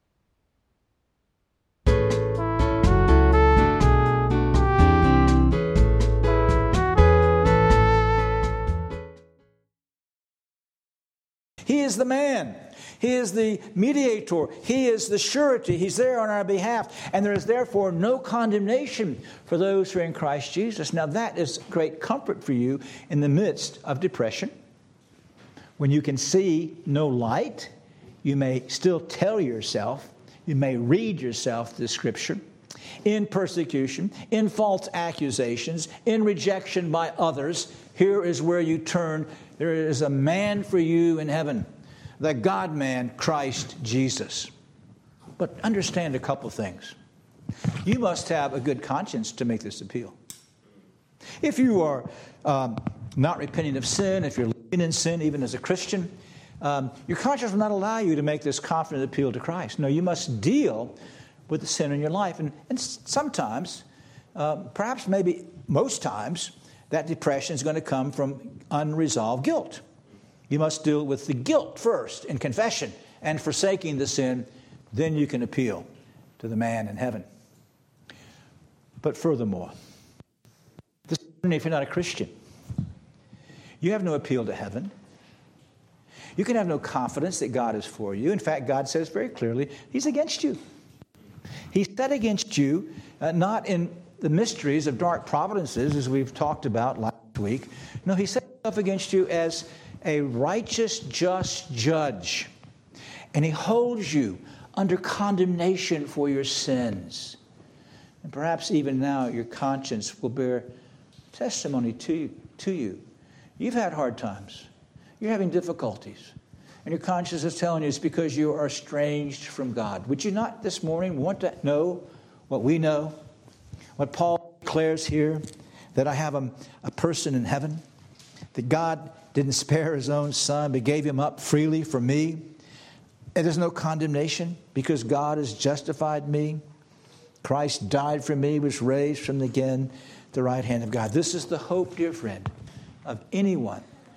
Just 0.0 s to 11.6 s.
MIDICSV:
0, 0, Header, 1, 5, 480
1, 0, Start_track
1, 0, Key_signature, 3, "major"
1, 0, Tempo, 485830
1, 1844, Time_signature, 4, 2, 24, 8
1, 11440, End_track
2, 0, Start_track
2, 0, Title_t, "Flugelhorn"
2, 0, Program_c, 0, 56
2, 2355, Note_on_c, 0, 64, 78
2, 2831, Note_on_c, 0, 66, 82
2, 2846, Note_off_c, 0, 64, 0
2, 3287, Note_off_c, 0, 66, 0
2, 3293, Note_on_c, 0, 69, 99
2, 3763, Note_on_c, 0, 68, 89
2, 3777, Note_off_c, 0, 69, 0
2, 4245, Note_off_c, 0, 68, 0
2, 4496, Note_on_c, 0, 67, 103
2, 5414, Note_off_c, 0, 67, 0
2, 6196, Note_on_c, 0, 64, 84
2, 6665, Note_on_c, 0, 66, 82
2, 6680, Note_off_c, 0, 64, 0
2, 6867, Note_off_c, 0, 66, 0
2, 6873, Note_on_c, 0, 68, 93
2, 7358, Note_on_c, 0, 69, 109
2, 7373, Note_off_c, 0, 68, 0
2, 9043, Note_off_c, 0, 69, 0
2, 11440, End_track
3, 0, Start_track
3, 0, Title_t, "Nylon-string guitar"
3, 0, Program_c, 1, 24
3, 1842, Note_on_c, 1, 61, 51
3, 1847, Note_on_c, 1, 57, 48
3, 1849, Note_on_c, 1, 68, 55
3, 1853, Note_on_c, 1, 71, 51
3, 2320, Note_off_c, 1, 61, 0
3, 2323, Note_off_c, 1, 68, 0
3, 2326, Note_off_c, 1, 71, 0
3, 2562, Note_on_c, 1, 61, 59
3, 2570, Note_on_c, 1, 64, 50
3, 2571, Note_on_c, 1, 69, 61
3, 2782, Note_off_c, 1, 57, 0
3, 2799, Note_on_c, 1, 54, 48
3, 3005, Note_off_c, 1, 61, 0
3, 3009, Note_off_c, 1, 69, 0
3, 3010, Note_off_c, 1, 64, 0
3, 3043, Note_on_c, 1, 61, 60
3, 3048, Note_on_c, 1, 69, 72
3, 3050, Note_on_c, 1, 64, 59
3, 3486, Note_off_c, 1, 61, 0
3, 3488, Note_off_c, 1, 69, 0
3, 3490, Note_off_c, 1, 64, 0
3, 3530, Note_off_c, 1, 54, 0
3, 3534, Note_on_c, 1, 57, 63
3, 3540, Note_on_c, 1, 62, 52
3, 3544, Note_on_c, 1, 66, 64
3, 3770, Note_on_c, 1, 47, 53
3, 4212, Note_off_c, 1, 57, 0
3, 4215, Note_off_c, 1, 62, 0
3, 4217, Note_off_c, 1, 66, 0
3, 4252, Note_on_c, 1, 57, 51
3, 4258, Note_on_c, 1, 62, 52
3, 4261, Note_on_c, 1, 66, 55
3, 4572, Note_off_c, 1, 57, 0
3, 4576, Note_off_c, 1, 62, 0
3, 4576, Note_off_c, 1, 66, 0
3, 4705, Note_off_c, 1, 47, 0
3, 4730, Note_on_c, 1, 52, 45
3, 4736, Note_on_c, 1, 60, 44
3, 4737, Note_on_c, 1, 62, 55
3, 4745, Note_on_c, 1, 68, 54
3, 4933, Note_off_c, 1, 60, 0
3, 4934, Note_off_c, 1, 62, 0
3, 4938, Note_off_c, 1, 68, 0
3, 4981, Note_on_c, 1, 60, 62
3, 4987, Note_on_c, 1, 62, 57
3, 5417, Note_off_c, 1, 60, 0
3, 5420, Note_off_c, 1, 62, 0
3, 5453, Note_on_c, 1, 61, 59
3, 5459, Note_on_c, 1, 68, 63
3, 5466, Note_on_c, 1, 71, 60
3, 5666, Note_off_c, 1, 52, 0
3, 5694, Note_on_c, 1, 57, 53
3, 6146, Note_off_c, 1, 61, 0
3, 6149, Note_off_c, 1, 68, 0
3, 6157, Note_off_c, 1, 71, 0
3, 6157, Note_on_c, 1, 61, 56
3, 6162, Note_on_c, 1, 68, 54
3, 6168, Note_on_c, 1, 71, 59
3, 6629, Note_off_c, 1, 57, 0
3, 6637, Note_on_c, 1, 52, 48
3, 6641, Note_off_c, 1, 61, 0
3, 6643, Note_off_c, 1, 68, 0
3, 6647, Note_off_c, 1, 71, 0
3, 6890, Note_on_c, 1, 61, 56
3, 6895, Note_on_c, 1, 68, 63
3, 6897, Note_on_c, 1, 71, 67
3, 7333, Note_off_c, 1, 61, 0
3, 7333, Note_off_c, 1, 68, 0
3, 7336, Note_off_c, 1, 71, 0
3, 7361, Note_on_c, 1, 61, 54
3, 7373, Note_on_c, 1, 71, 75
3, 7580, Note_off_c, 1, 52, 0
3, 7603, Note_on_c, 1, 57, 44
3, 8047, Note_off_c, 1, 61, 0
3, 8053, Note_off_c, 1, 71, 0
3, 8080, Note_on_c, 1, 61, 56
3, 8084, Note_on_c, 1, 71, 61
3, 8542, Note_off_c, 1, 57, 0
3, 8560, Note_on_c, 1, 52, 50
3, 8767, Note_off_c, 1, 61, 0
3, 8768, Note_off_c, 1, 71, 0
3, 8796, Note_on_c, 1, 61, 60
3, 8803, Note_on_c, 1, 68, 51
3, 8806, Note_on_c, 1, 71, 74
3, 9244, Note_off_c, 1, 61, 0
3, 9247, Note_off_c, 1, 68, 0
3, 9249, Note_off_c, 1, 71, 0
3, 9275, Note_on_c, 1, 61, 61
3, 9284, Note_on_c, 1, 68, 66
3, 9286, Note_on_c, 1, 71, 65
3, 9500, Note_off_c, 1, 52, 0
3, 9504, Note_off_c, 1, 61, 0
3, 9506, Note_off_c, 1, 68, 0
3, 9508, Note_off_c, 1, 71, 0
3, 11440, End_track
4, 0, Start_track
4, 0, Title_t, "Upright bass"
4, 0, Program_c, 2, 32
4, 1842, Note_on_c, 2, 33, 77
4, 2764, Note_off_c, 2, 33, 0
4, 2802, Note_on_c, 2, 30, 94
4, 3026, Note_off_c, 2, 30, 0
4, 3043, Note_on_c, 2, 37, 80
4, 3491, Note_off_c, 2, 37, 0
4, 3523, Note_on_c, 2, 30, 73
4, 3747, Note_off_c, 2, 30, 0
4, 3764, Note_on_c, 2, 35, 78
4, 4687, Note_off_c, 2, 35, 0
4, 4730, Note_on_c, 2, 40, 98
4, 4952, Note_off_c, 2, 40, 0
4, 4962, Note_on_c, 2, 36, 91
4, 5412, Note_off_c, 2, 36, 0
4, 5443, Note_on_c, 2, 40, 71
4, 5669, Note_off_c, 2, 40, 0
4, 5688, Note_on_c, 2, 33, 88
4, 6610, Note_off_c, 2, 33, 0
4, 6658, Note_on_c, 2, 40, 91
4, 6878, Note_off_c, 2, 40, 0
4, 6897, Note_on_c, 2, 40, 92
4, 7341, Note_off_c, 2, 40, 0
4, 7375, Note_on_c, 2, 33, 84
4, 7596, Note_off_c, 2, 33, 0
4, 7612, Note_on_c, 2, 33, 96
4, 8531, Note_off_c, 2, 33, 0
4, 8568, Note_on_c, 2, 40, 91
4, 8792, Note_off_c, 2, 40, 0
4, 8814, Note_on_c, 2, 40, 84
4, 9258, Note_off_c, 2, 40, 0
4, 9298, Note_on_c, 2, 33, 77
4, 9517, Note_off_c, 2, 33, 0
4, 11440, End_track
5, 0, Start_track
5, 0, Title_t, "Drums"
5, 1842, Note_on_c, 9, 42, 62
5, 1843, Note_on_c, 9, 36, 63
5, 1940, Note_off_c, 9, 42, 0
5, 1942, Note_off_c, 9, 36, 0
5, 2078, Note_on_c, 9, 37, 59
5, 2078, Note_on_c, 9, 42, 41
5, 2177, Note_off_c, 9, 37, 0
5, 2177, Note_off_c, 9, 42, 0
5, 2318, Note_on_c, 9, 42, 42
5, 2417, Note_off_c, 9, 42, 0
5, 2560, Note_on_c, 9, 42, 41
5, 2562, Note_on_c, 9, 36, 50
5, 2658, Note_off_c, 9, 42, 0
5, 2661, Note_off_c, 9, 36, 0
5, 2800, Note_on_c, 9, 37, 58
5, 2800, Note_on_c, 9, 42, 57
5, 2802, Note_on_c, 9, 36, 56
5, 2899, Note_off_c, 9, 37, 0
5, 2899, Note_off_c, 9, 42, 0
5, 2901, Note_off_c, 9, 36, 0
5, 3039, Note_on_c, 9, 42, 50
5, 3138, Note_off_c, 9, 42, 0
5, 3281, Note_on_c, 9, 42, 45
5, 3380, Note_off_c, 9, 42, 0
5, 3522, Note_on_c, 9, 36, 50
5, 3524, Note_on_c, 9, 42, 45
5, 3621, Note_off_c, 9, 36, 0
5, 3623, Note_off_c, 9, 42, 0
5, 3757, Note_on_c, 9, 37, 59
5, 3757, Note_on_c, 9, 42, 62
5, 3763, Note_on_c, 9, 36, 60
5, 3856, Note_off_c, 9, 37, 0
5, 3856, Note_off_c, 9, 42, 0
5, 3861, Note_off_c, 9, 36, 0
5, 4007, Note_on_c, 9, 42, 40
5, 4105, Note_off_c, 9, 42, 0
5, 4248, Note_on_c, 9, 42, 37
5, 4346, Note_off_c, 9, 42, 0
5, 4486, Note_on_c, 9, 36, 60
5, 4489, Note_on_c, 9, 37, 55
5, 4489, Note_on_c, 9, 42, 39
5, 4585, Note_off_c, 9, 36, 0
5, 4588, Note_off_c, 9, 37, 0
5, 4588, Note_off_c, 9, 42, 0
5, 4727, Note_on_c, 9, 36, 59
5, 4737, Note_on_c, 9, 42, 52
5, 4826, Note_off_c, 9, 36, 0
5, 4836, Note_off_c, 9, 42, 0
5, 4974, Note_on_c, 9, 42, 43
5, 5072, Note_off_c, 9, 42, 0
5, 5210, Note_on_c, 9, 37, 55
5, 5210, Note_on_c, 9, 42, 33
5, 5308, Note_off_c, 9, 37, 0
5, 5308, Note_off_c, 9, 42, 0
5, 5450, Note_on_c, 9, 42, 35
5, 5549, Note_off_c, 9, 42, 0
5, 5687, Note_on_c, 9, 36, 61
5, 5687, Note_on_c, 9, 42, 59
5, 5785, Note_off_c, 9, 42, 0
5, 5786, Note_off_c, 9, 36, 0
5, 5928, Note_on_c, 9, 37, 52
5, 5928, Note_on_c, 9, 42, 39
5, 6027, Note_off_c, 9, 37, 0
5, 6027, Note_off_c, 9, 42, 0
5, 6169, Note_on_c, 9, 42, 44
5, 6268, Note_off_c, 9, 42, 0
5, 6409, Note_on_c, 9, 36, 59
5, 6410, Note_on_c, 9, 42, 44
5, 6508, Note_off_c, 9, 36, 0
5, 6509, Note_off_c, 9, 42, 0
5, 6651, Note_on_c, 9, 36, 58
5, 6653, Note_on_c, 9, 37, 60
5, 6653, Note_on_c, 9, 42, 55
5, 6750, Note_off_c, 9, 36, 0
5, 6752, Note_off_c, 9, 37, 0
5, 6752, Note_off_c, 9, 42, 0
5, 6895, Note_on_c, 9, 42, 45
5, 6994, Note_off_c, 9, 42, 0
5, 7133, Note_on_c, 9, 42, 40
5, 7232, Note_off_c, 9, 42, 0
5, 7367, Note_on_c, 9, 42, 45
5, 7369, Note_on_c, 9, 36, 52
5, 7466, Note_off_c, 9, 42, 0
5, 7467, Note_off_c, 9, 36, 0
5, 7608, Note_on_c, 9, 36, 64
5, 7611, Note_on_c, 9, 37, 64
5, 7611, Note_on_c, 9, 42, 55
5, 7706, Note_off_c, 9, 36, 0
5, 7710, Note_off_c, 9, 37, 0
5, 7710, Note_off_c, 9, 42, 0
5, 7844, Note_on_c, 9, 42, 41
5, 7943, Note_off_c, 9, 42, 0
5, 8092, Note_on_c, 9, 42, 43
5, 8191, Note_off_c, 9, 42, 0
5, 8328, Note_on_c, 9, 36, 54
5, 8329, Note_on_c, 9, 37, 59
5, 8329, Note_on_c, 9, 42, 43
5, 8427, Note_off_c, 9, 36, 0
5, 8427, Note_off_c, 9, 37, 0
5, 8427, Note_off_c, 9, 42, 0
5, 8569, Note_on_c, 9, 36, 54
5, 8572, Note_on_c, 9, 42, 56
5, 8668, Note_off_c, 9, 36, 0
5, 8671, Note_off_c, 9, 42, 0
5, 8814, Note_on_c, 9, 42, 47
5, 8913, Note_off_c, 9, 42, 0
5, 9050, Note_on_c, 9, 37, 48
5, 9050, Note_on_c, 9, 42, 34
5, 9149, Note_off_c, 9, 37, 0
5, 9149, Note_off_c, 9, 42, 0
5, 9293, Note_on_c, 9, 42, 42
5, 9392, Note_off_c, 9, 42, 0
5, 11440, End_track
0, 0, End_of_file